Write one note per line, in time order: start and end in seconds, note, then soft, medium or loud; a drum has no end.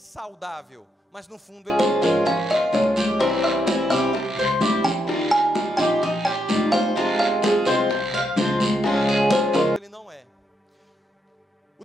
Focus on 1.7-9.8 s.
1.70 1.96 C#2 medium
1.70 2.01 G#4 medium
1.79 2.02 F3 soft
1.79 2.02 G#3 medium
1.79 2.01 C#4 medium
1.79 2.00 F4 medium
1.79 2.01 C5 medium
1.79 high bongo medium
1.79 high conga loud
1.79 short guiro medium
2.02 2.69 G#1 medium
2.02 2.24 F3 medium
2.02 2.24 G#3 medium
2.02 2.25 C#4 medium
2.02 2.25 F4 medium
2.02 2.26 F4 medium
2.02 2.28 A#4 medium
2.02 high conga soft
2.02 low conga medium
2.02 short guiro medium
2.25 2.49 C#4 medium
2.25 2.48 F5 medium
2.25 muted steel-string acoustic guitar stroke medium
2.25 high bongo medium
2.25 high conga soft
2.25 low conga medium
2.25 long guiro medium
2.50 2.96 F4 medium
2.50 2.72 D#5 medium
2.50 high bongo soft
2.50 high conga soft
2.72 3.84 C2 medium
2.72 3.19 F3 soft
2.72 3.19 G#3 medium
2.72 3.20 C#4 soft
2.72 3.20 F4 soft
2.72 3.18 C#5 medium
2.72 high bongo soft
2.72 low bongo medium
2.72 high conga medium
2.72 short guiro medium
2.96 3.20 G4 medium
2.96 high bongo soft
2.96 high conga medium
2.96 short guiro medium
3.19 3.66 C3 medium
3.19 3.65 E3 medium
3.19 3.66 G3 medium
3.19 3.66 C4 medium
3.19 3.67 C4 medium
3.19 3.67 E4 medium
3.19 3.45 C5 medium
3.19 high bongo medium
3.19 long guiro medium
3.44 3.89 E5 medium
3.44 high conga soft
3.66 3.89 E3 medium
3.66 3.90 G3 medium
3.66 3.90 C4 medium
3.66 3.90 E4 medium
3.66 3.89 E4 medium
3.66 high bongo medium
3.66 high conga loud
3.66 short guiro medium
3.90 4.34 C2 medium
3.90 4.12 E3 medium
3.90 4.12 G3 medium
3.90 4.13 C4 medium
3.90 4.13 E4 medium
3.90 4.37 G4 medium
3.90 4.87 E5 medium
3.90 high bongo soft
3.90 high conga soft
3.90 short guiro medium
4.13 muted steel-string acoustic guitar stroke medium
4.13 high bongo medium
4.13 high conga soft
4.13 long guiro medium
4.37 4.59 C#2 medium
4.37 4.61 C5 medium
4.37 high bongo soft
4.37 high conga soft
4.60 5.72 D#2 medium
4.60 5.06 G3 medium
4.60 5.08 C4 soft
4.60 5.08 E4 medium
4.60 4.84 G4 medium
4.60 high bongo soft
4.60 low bongo medium
4.60 high conga medium
4.60 short guiro medium
4.84 5.33 G5 medium
4.84 high bongo soft
4.84 low conga medium
4.84 short guiro medium
5.07 5.53 D#3 medium
5.07 5.54 G3 medium
5.07 5.54 D#4 medium
5.07 5.55 F4 medium
5.07 high bongo medium
5.07 high conga soft
5.07 long guiro medium
5.31 5.78 A#4 medium
5.31 5.80 G#5 medium
5.31 high conga soft
5.55 5.77 D#3 soft
5.55 5.78 G3 medium
5.55 5.78 D#4 medium
5.55 5.77 F4 medium
5.55 high bongo medium
5.55 high conga loud
5.55 short guiro medium
5.77 6.45 A#1 loud
5.77 6.02 G3 soft
5.77 6.01 D#4 medium
5.77 6.01 F4 medium
5.77 6.02 G4 medium
5.77 6.24 G5 loud
5.77 high bongo soft
5.77 high conga soft
5.77 low conga medium
5.77 short guiro medium
6.02 6.25 D#4 medium
6.02 muted steel-string acoustic guitar stroke medium
6.02 high bongo medium
6.02 high conga soft
6.02 low conga medium
6.02 long guiro medium
6.25 6.72 G4 medium
6.25 6.69 G5 medium
6.25 high bongo soft
6.25 high conga soft
6.48 7.60 F1 medium
6.48 6.95 D#3 medium
6.48 6.95 G3 medium
6.48 6.96 D#4 medium
6.48 6.96 F4 medium
6.48 high bongo soft
6.48 low bongo medium
6.48 high conga medium
6.48 short guiro medium
6.72 6.96 C5 medium
6.72 7.18 F5 loud
6.72 high bongo soft
6.72 high conga medium
6.72 short guiro medium
6.95 7.42 C3 medium
6.95 7.42 F3 medium
6.95 7.42 G#3 medium
6.95 7.43 C4 medium
6.95 7.42 F4 medium
6.95 7.43 F4 medium
6.95 high bongo medium
6.95 long guiro medium
7.19 7.68 F5 medium
7.19 high conga soft
7.42 7.65 F3 soft
7.42 7.66 G#3 medium
7.42 7.66 C4 medium
7.42 7.66 F4 medium
7.42 7.66 G#4 medium
7.42 high bongo medium
7.42 high conga loud
7.42 short guiro medium
7.65 8.10 C2 medium
7.65 7.89 F3 medium
7.65 7.90 G#3 medium
7.65 7.90 C4 medium
7.65 7.89 F4 medium
7.65 8.10 C5 medium
7.65 8.12 C5 medium
7.65 high bongo soft
7.65 short guiro medium
7.90 muted steel-string acoustic guitar stroke medium
7.90 high bongo medium
7.90 high conga soft
7.90 long guiro medium
8.13 8.35 C2 medium
8.13 8.36 F5 medium
8.13 high bongo soft
8.13 high conga soft
8.36 9.47 C#2 medium
8.36 8.83 F3 soft
8.36 8.83 G#3 soft
8.36 8.84 C4 medium
8.36 8.84 F4 medium
8.36 8.60 C5 medium
8.36 high bongo soft
8.36 low bongo medium
8.36 high conga medium
8.36 short guiro medium
8.60 high bongo soft
8.60 high conga medium
8.60 short guiro medium
8.84 9.30 C#3 medium
8.84 9.29 F3 medium
8.84 9.30 G#3 medium
8.84 9.31 C#4 medium
8.84 9.31 F4 medium
8.84 high bongo medium
8.84 high conga soft
8.84 long guiro medium
9.07 9.53 G#4 medium
9.07 high conga soft
9.30 9.53 F3 soft
9.30 9.53 G#3 medium
9.30 9.54 C#4 medium
9.30 9.53 F4 medium
9.30 9.43 C5 medium
9.30 high bongo medium
9.30 high conga loud
9.30 short guiro medium
9.53 9.76 C#2 loud
9.53 9.76 F3 medium
9.53 9.76 G#3 medium
9.53 9.76 C#4 medium
9.53 9.76 F4 medium
9.53 9.76 A#4 medium
9.53 high bongo soft
9.53 high conga soft
9.53 low conga medium
9.53 short guiro medium